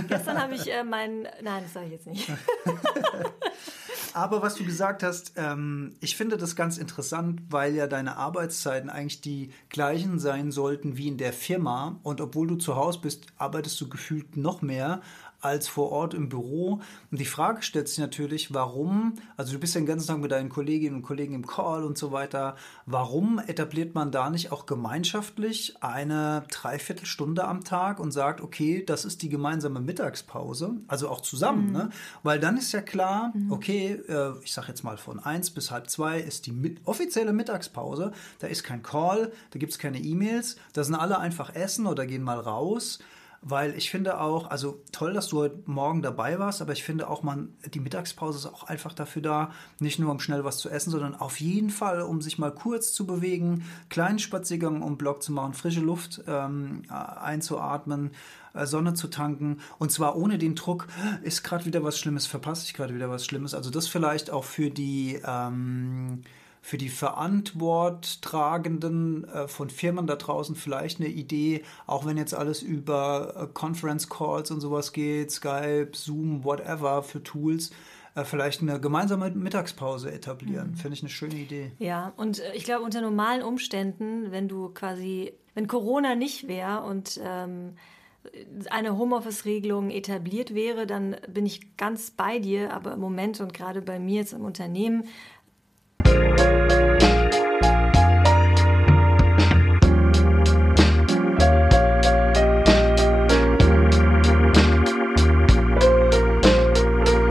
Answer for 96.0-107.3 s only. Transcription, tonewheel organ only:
\new Staff \with { instrumentName = "Tonewheel organ" } { \time 12/8 \key ees \major \tempo 4. = 64 <d' f' aes' bes'>1. | <bes des' f' g'>1. | <bes des' f' g'>1. | }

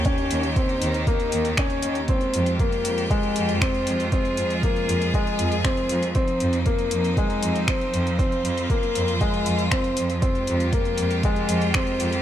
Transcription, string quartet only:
\new Staff \with { instrumentName = "String quartet" } { \time 4/4 \key f \minor \tempo 4 = 118 << { g'1 | g'1 | aes'1 | ees'1 |
f'1 | g'1 | } \\ { <ees ees'>1 | <aes f'>1~ | <aes f'>1 | <f c'>1~ |
<f c'>1 | <aes f'>1 | } >> }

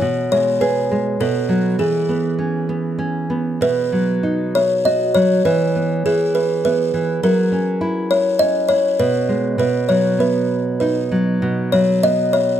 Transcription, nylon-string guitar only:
\new Staff \with { instrumentName = "Nylon-string guitar" } { \clef bass \time 3/4 \key b \mixolydian \tempo 4 = 100 b,8 gis8 gis'8 gis8 b,8 fis8 | e8 b8 cis'8 b8 cis'8 b8 | b,8 fis8 dis'4 fis'8 fis8 | e8 b8 e4 b8 e8 |
fis8 cis'8 e'4 cis'8 e'8 | b,8 gis8 b,8 fis8 b4 | dis'8 fis8 b,8 fis8 b4 | }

